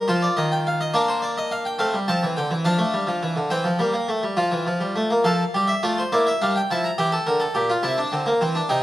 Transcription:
0.08 F3 F4 C5
0.22 D5
0.37 D#3 D#5
0.52 G5
0.67 F5
0.81 D#5
0.94 A#3 D4 D5
1.08 C5
1.22 D5
1.38 D#5
1.51 F5
1.65 G5
1.79 A3 C4 F5
1.94 G3
2.08 F3 C4 A5
2.23 E3
2.37 D3 G5
2.51 E3
2.65 F3 D4 F5
2.78 A3
2.94 G3
3.07 F3
3.23 E3
3.36 D3
3.50 E3 C4 G5
3.64 F3
3.79 G3 A#3
3.94 A#3
4.08 A3
4.23 G3
4.37 F3 F4
4.52 E3
4.67 F3
4.80 G3
4.96 A3
5.10 A#3
5.24 F3 A4 F5
5.54 G3 G4
5.67 E5
5.83 A3 F4 D5
5.98 C5
6.12 A#3 E4 D5
6.27 E5
6.42 G3 D4 F5
6.56 G5
6.71 F3 E4 A5
6.84 A#5
6.98 E3 G4 G5
7.12 A4
7.27 D3 A#4
7.40 A4
7.54 A#2 G4
7.70 F4
7.83 C3 E4 A5
7.98 D4
8.12 D3 C4
8.26 A#3
8.41 E3 C4
8.55 D4
8.69 C3 D#4 G5

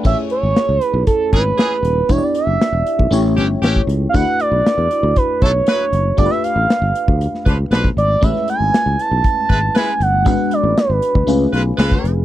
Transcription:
0.03 A1 A3 C#4 E4 G#4 C#5 E5, kick, crash
0.30 C#5, closed hi-hat
0.43 G#1
0.56 snare, closed hi-hat
0.69 C#2
0.81 B4, closed hi-hat
0.94 B1
1.07 A4, kick, closed hi-hat
1.32 G#1 E3 C#4 G#4 B4, kick, closed hi-hat
1.58 E3 C#4 G#4, snare, closed hi-hat
1.83 D#1, closed hi-hat
2.09 E1 B3 D4 E4 G4 C#5, kick, closed hi-hat
2.18 D5
2.23 D5
2.35 E5, closed hi-hat
2.47 F#1
2.61 snare, closed hi-hat
2.72 E1
2.87 closed hi-hat
2.99 B1, kick
3.11 A1 A3 C#4 E4 G4 C#5, closed hi-hat
3.36 G1 E3 C#4 G4, closed hi-hat
3.62 A1 E3 C#4 G4, snare, closed hi-hat
3.76 kick
3.87 C#2, closed hi-hat
4.09 F5
4.13 D2 A3 D4 E4 F#4 B4 F#5, kick, closed hi-hat
4.40 D5, closed hi-hat
4.51 B1
4.66 snare, closed hi-hat
4.78 E2
4.91 closed hi-hat
5.03 D2
5.16 B4, kick, closed hi-hat
5.42 B1 F#3 E4 A4 C#5, kick, closed hi-hat
5.67 F#3 E4 B4, snare, closed hi-hat
5.93 F#1, closed hi-hat
6.17 G1 A3 D4 F4 G4 A4 D5, kick, closed hi-hat
6.26 B4
6.31 E5, snare
6.43 F5, closed hi-hat
6.56 A1
6.70 snare, closed hi-hat
6.82 G1
6.95 closed hi-hat
7.08 D2, kick
7.21 closed hi-hat
7.35 snare
7.46 C#2 F3 D4 B4, kick, closed hi-hat
7.71 B1 F3 D4 B4, snare, closed hi-hat
7.84 kick
7.97 G#1 D5, closed hi-hat
8.21 A1 G#3 A3 C#4 E4 B4 E5, kick, closed hi-hat
8.36 snare
8.48 G#5, closed hi-hat
8.60 G#1
8.74 snare, closed hi-hat
8.86 C#2
8.99 A5, closed hi-hat
9.11 B1
9.24 kick, closed hi-hat
9.49 G#1 G#3 E4 B4, kick, closed hi-hat
9.75 G#3 E4 B4 G#5, snare, closed hi-hat
10.00 G1 F#5, closed hi-hat
10.25 G#1 G#3 B3 D4 F#4 B4, kick, closed hi-hat
10.51 D5, closed hi-hat
10.63 A1
10.78 B4, snare, closed hi-hat
10.90 G#1
11.02 closed hi-hat
11.15 D2, kick
11.27 C#2 A3 C#4 F4 G#4 B4, closed hi-hat
11.53 B1 G#3 F4 B4, closed hi-hat
11.77 C#2 G#3 F4 B4, snare, closed hi-hat
11.92 kick
12.04 F1, closed hi-hat

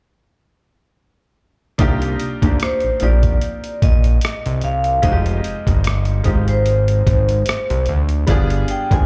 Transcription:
1.78 C2 A#3 D4 D#4 F4 G4, kick, closed hi-hat
2.02 closed hi-hat
2.20 closed hi-hat
2.42 D2 A#3 D4 D#4 F4 G4, kick, closed hi-hat
2.60 C5, cross-stick, closed hi-hat
2.80 A#1, closed hi-hat
3.00 A#1 A#3 C4 D#4 F4 G4 D5, closed hi-hat
3.23 kick, closed hi-hat
3.41 closed hi-hat
3.64 closed hi-hat
3.82 A#1 D#5, kick, closed hi-hat
4.04 closed hi-hat
4.21 cross-stick, closed hi-hat
4.46 C2, closed hi-hat
4.61 C2 F5, closed hi-hat
4.84 closed hi-hat
5.02 F1 G#3 C4 D#4 F4 F#4 D#5, kick, closed hi-hat
5.12 G4
5.26 closed hi-hat
5.44 closed hi-hat
5.67 G1, kick, closed hi-hat
5.84 cross-stick, closed hi-hat
6.05 closed hi-hat
6.24 G#1 G#3 C4 D#4 F4 G4, kick, closed hi-hat
6.48 C5, closed hi-hat
6.66 closed hi-hat
6.88 closed hi-hat
7.07 G#1, kick, closed hi-hat
7.29 closed hi-hat
7.46 cross-stick, closed hi-hat
7.70 C2, closed hi-hat
7.86 D2, closed hi-hat
8.09 closed hi-hat
8.27 G1 G3 B3 D4 F4 G#4, kick, closed hi-hat
8.50 closed hi-hat
8.68 G5, closed hi-hat
8.90 G#1 G3 B3 D4 F4 G#4 G#5, kick, closed hi-hat

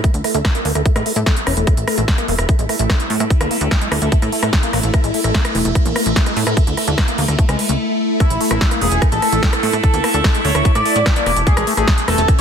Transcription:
Already playing: E4 A4 E5
0.04 A3, kick, closed hi-hat
0.14 D2, closed hi-hat
0.24 A3, cross-stick, open hi-hat
0.34 D2 A3, closed hi-hat
0.45 kick, cross-stick, snare, closed hi-hat
0.55 A#3, closed hi-hat
0.65 D2 A#3, open hi-hat
0.75 D2 A3, cross-stick, closed hi-hat
0.86 A3, kick, closed hi-hat
0.96 A2 G#3, cross-stick, closed hi-hat
1.06 A3, open hi-hat
1.16 A2 A3, closed hi-hat
1.26 A3, kick, cross-stick, snare, closed hi-hat
1.37 closed hi-hat
1.47 E1 C#4, cross-stick, open hi-hat
1.57 E1 A3, closed hi-hat
1.67 A3 E4, kick, cross-stick, closed hi-hat
1.77 A1, closed hi-hat
1.88 A3, cross-stick, open hi-hat
1.98 A1 A3, closed hi-hat
2.08 kick, snare, closed hi-hat
2.18 A#3, cross-stick, closed hi-hat
2.28 E1 A#3, open hi-hat
2.39 E1, cross-stick, closed hi-hat
2.49 A3, kick, closed hi-hat
2.59 A1 G#3, closed hi-hat
2.69 A3, cross-stick, open hi-hat
2.79 A1 A3, closed hi-hat
2.90 A3, kick, cross-stick, snare, closed hi-hat
3.00 closed hi-hat
3.10 A2 A3, open hi-hat
3.20 A2 A3, cross-stick, closed hi-hat
3.30 kick, closed hi-hat
3.41 D2 A#3, cross-stick, closed hi-hat
3.51 A#3, open hi-hat
3.61 D2, closed hi-hat
3.71 A3, kick, cross-stick, snare, closed hi-hat
3.81 G#3, closed hi-hat
3.92 D2 A3, cross-stick, open hi-hat
4.02 D2 A3, closed hi-hat
4.12 A3, kick, closed hi-hat
4.22 A2, cross-stick, closed hi-hat
4.32 A3, open hi-hat
4.43 A2 A3, cross-stick, closed hi-hat
4.53 kick, snare, closed hi-hat
4.63 A#3, closed hi-hat
4.73 A1 A#3, cross-stick, open hi-hat
4.83 A1, closed hi-hat
4.94 A3, kick, cross-stick, closed hi-hat
5.04 A1 G#3, closed hi-hat
5.14 A3, open hi-hat
5.24 A1 A3, cross-stick, closed hi-hat
5.34 A3, kick, snare, closed hi-hat
5.45 cross-stick, closed hi-hat
5.55 E1 A3, open hi-hat
5.65 E1 A3, closed hi-hat
5.75 kick, cross-stick, closed hi-hat
5.86 A1 A#3, closed hi-hat
5.96 A#3, cross-stick, open hi-hat
6.06 A1, closed hi-hat
6.16 A3, kick, snare, closed hi-hat
6.26 G#3, cross-stick, closed hi-hat
6.37 A2 A3, open hi-hat
6.47 A2 A3, cross-stick, closed hi-hat
6.57 A3, kick, closed hi-hat
6.67 D2, closed hi-hat
6.77 A3, cross-stick, open hi-hat
6.88 D2 A3, closed hi-hat
6.98 kick, cross-stick, snare, closed hi-hat
7.08 A#3, closed hi-hat
7.18 D2 A#3, open hi-hat
7.28 D2, cross-stick, closed hi-hat
7.39 A3, kick, closed hi-hat
7.49 C#2 G#3, cross-stick, closed hi-hat
7.59 open hi-hat
7.69 C#2 A#3, closed hi-hat
8.20 A3 E4, kick, cross-stick, closed hi-hat
8.30 A1, closed hi-hat
8.41 A3, open hi-hat
8.51 A1 A3 E4, cross-stick, closed hi-hat
8.61 kick, snare, closed hi-hat
8.71 A#3, cross-stick, closed hi-hat
8.81 E1 A#3 G#4, open hi-hat
8.92 E1, closed hi-hat
9.02 A3, kick, cross-stick, closed hi-hat
9.12 A1 G#3 A4, closed hi-hat
9.22 A3, cross-stick, open hi-hat
9.32 A1 A3, closed hi-hat
9.43 kick, snare, closed hi-hat
9.53 A4, cross-stick, closed hi-hat
9.63 A2 A3, open hi-hat
9.73 A2 A3, cross-stick, closed hi-hat
9.83 A4, kick, closed hi-hat
9.94 D2 A#3, closed hi-hat
10.04 A#3, cross-stick, open hi-hat
10.14 D2 A4, closed hi-hat
10.24 A3, kick, cross-stick, snare, closed hi-hat
10.35 G#3, closed hi-hat
10.45 D2 A3 C#5, open hi-hat
10.55 D2 A3, cross-stick, closed hi-hat
10.65 A3, kick, closed hi-hat
10.75 A2 D5, cross-stick, closed hi-hat
10.86 A3, open hi-hat
10.96 A2 A3, closed hi-hat
11.06 kick, cross-stick, snare, closed hi-hat
11.16 A#3 D5, closed hi-hat
11.26 E1 A#3, cross-stick, open hi-hat
11.37 E1, closed hi-hat
11.47 A3 C#4 G#4, kick, closed hi-hat
11.57 A1 G#3, cross-stick, closed hi-hat
11.67 A3, open hi-hat
11.77 A1 A3 G#4, cross-stick, closed hi-hat
11.88 kick, snare, closed hi-hat
11.98 closed hi-hat
12.08 E1 A3 A4, cross-stick, open hi-hat
12.18 E1 A3, closed hi-hat
12.28 kick, cross-stick, closed hi-hat

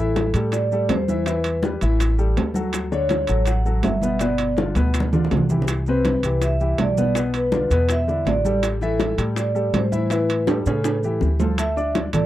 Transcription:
Already playing: A1 E3 E4 A4 E5
0.16 high bongo, high conga, high timbale, low timbale, maracas
0.34 A2 G3 G4 A4, high bongo, high conga, high timbale, maracas
0.52 D5, high bongo, high conga, high timbale, maracas
0.71 G3 G4 A4, high conga, maracas
0.89 E2 C5, high bongo, low bongo, high conga, high timbale, low timbale, maracas
1.08 E3 E4 E5, high bongo, high conga, maracas
1.26 E3 E4 B4 E5, high bongo, high conga, high timbale, maracas
1.44 high bongo, high conga, high timbale, maracas
1.63 G3 G4 B4, high bongo, high conga, low timbale, maracas
1.81 A1 E3 E4 E5, high bongo, high timbale, maracas
2.00 high bongo, high conga, high timbale, maracas
2.18 G3 G4 A4, high conga, maracas
2.36 D2, high bongo, low bongo, high conga, high timbale, low timbale, maracas
2.54 F#3 F#4 A4, high bongo, high conga, maracas
2.73 high bongo, high conga, high timbale, maracas
2.92 D3 D4 C#5, high bongo, high conga, maracas
3.09 high bongo, high conga, high timbale, low timbale, maracas
3.27 A1 F#3 F#4 A4, high bongo, high conga, high timbale, maracas
3.46 F#5, high bongo, high conga, high timbale, maracas
3.66 F#3 F#4 A4, high conga, maracas
3.83 G1 E5, high bongo, low bongo, high conga, high timbale, low timbale, maracas
4.02 B2 B3 B4, high bongo, high conga, maracas
4.19 B2 B3 B4 D5, high bongo, high conga, high timbale, maracas
4.38 high bongo, high conga, high timbale, maracas
4.57 D3 D4 F4, high bongo, high conga, low timbale, maracas
4.75 D2 B2 B3 B4, high bongo, high conga, high timbale, maracas
4.94 high bongo, high timbale, maracas
5.00 high conga
5.13 D3 D4 F4, low conga, maracas
5.25 low conga
5.31 C2, high bongo, low bongo, high timbale, low timbale, maracas
5.37 low conga
5.49 E3 E4 G4, high bongo, low conga, maracas
5.62 low conga
5.68 high bongo, high conga, high timbale, maracas
5.86 C3 C4 B4, high bongo, high conga, maracas
6.05 high bongo, high conga, high timbale, low timbale, maracas
6.23 C2 E3 E4 G4, high bongo, high conga, high timbale, maracas
6.42 E5, high bongo, high conga, high timbale, maracas
6.60 E3 E4 G4, high conga, maracas
6.78 B1 D5, high bongo, low bongo, high conga, high timbale, low timbale, maracas
6.97 B2 B3 B4, high bongo, high conga, maracas
7.15 B2 B3 B4, high bongo, high timbale, maracas
7.34 B4, high bongo, high conga, high timbale, maracas
7.52 D3 D4 F4, high bongo, high conga, low timbale, maracas
7.71 E2 B2 B3 B4, high bongo, high timbale, maracas
7.89 E5, high bongo, high conga, high timbale, maracas
8.07 D3 D4 E4, high conga, maracas
8.25 A1 D5, high bongo, low bongo, high conga, high timbale, low timbale, maracas
8.45 G3 G4 A4, high bongo, high conga, maracas
8.63 high bongo, high timbale, maracas
8.81 E3 E4 A4 E5, high bongo, high conga, maracas
8.99 high bongo, high conga, high timbale, low timbale, maracas
9.18 A2 G3 G4 A4, high bongo, high conga, high timbale, maracas
9.36 D5, high bongo, high conga, high timbale, maracas
9.55 G3 G4 A4, high conga, maracas
9.74 A2 C5, high bongo, low bongo, high conga, high timbale, low timbale, maracas
9.92 E3 E4 E5, high bongo, high conga, maracas
10.10 E3 E4 B4 E5, high bongo, high conga, high timbale, maracas
10.29 high bongo, high conga, high timbale, maracas
10.47 G3 G4 A4, high bongo, high conga, high timbale, maracas
10.66 A2 C#3 C#4 A4 C#5, high bongo, high timbale, maracas
10.84 high bongo, high conga, high timbale, maracas
11.03 E3 E4 G4, high conga, maracas
11.21 D2, high bongo, low bongo, high conga, maracas
11.39 F3 F4 A4, high bongo, high conga, low timbale, maracas
11.58 A3 A4 E5 A5, high bongo, high conga, high timbale, maracas
11.77 D4 D5 D6, high bongo, high conga, maracas
11.95 high bongo, high conga, high timbale, low timbale, maracas
12.13 A1 A3 A4 D5 A5, high bongo, high conga, low conga, high timbale, maracas

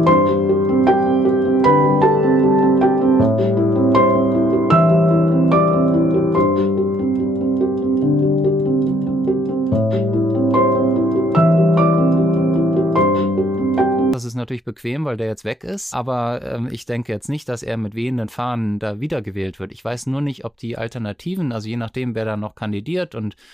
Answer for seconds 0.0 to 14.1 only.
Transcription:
Already playing: E3 A3 C4 G4 D5 E5 E6
0.07 G2 C5 C6
0.28 G3
0.49 G4
0.69 C4
0.87 G3 G4 G5
1.06 C4
1.25 G4
1.45 C4
1.64 D3 B4 B5
1.84 G3
2.02 G4 A4 A5
2.23 C4
2.43 G3
2.62 C4
2.81 G4 G5
3.01 C4
3.19 A2
3.38 G3
3.57 E4
3.76 C4
3.95 G3 C5 C6
4.15 C4
4.34 E4
4.53 G4
4.70 E3 E5 E6
4.91 G3
5.11 E4
5.32 C4
5.52 G3 D5 D6
5.73 C4
5.94 E4
6.14 G4
6.35 G2 C5 C6
6.58 G3
6.77 G4
6.99 C4
7.20 G3
7.41 C4
7.61 G4
7.82 C4
8.02 D3
8.22 G3
8.44 G4
8.65 C4
8.87 G3
9.07 C4
9.27 G4
9.49 C4
9.72 A2
9.93 G3
10.13 E4
10.35 C4
10.54 G3 C5 C6
10.75 C4
10.96 E4
11.16 G4
11.35 E3 E5 E6
11.57 G3
11.77 E4 D5 D6
11.98 C4
12.17 G3
12.36 C4
12.56 E4
12.76 G4
12.96 G2 C5 C6
13.18 G3
13.38 G4
13.58 C4
13.78 G3 G4 G5
13.98 C4

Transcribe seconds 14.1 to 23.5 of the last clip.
Das ist natürlich bequem, weil der jetzt weg ist. Aber ähm, ich denke jetzt nicht, dass er mit wehenden Fahnen da wiedergewählt wird. Ich weiß nur nicht, ob die Alternative Alternativen, also je nachdem, wer da noch kandidiert und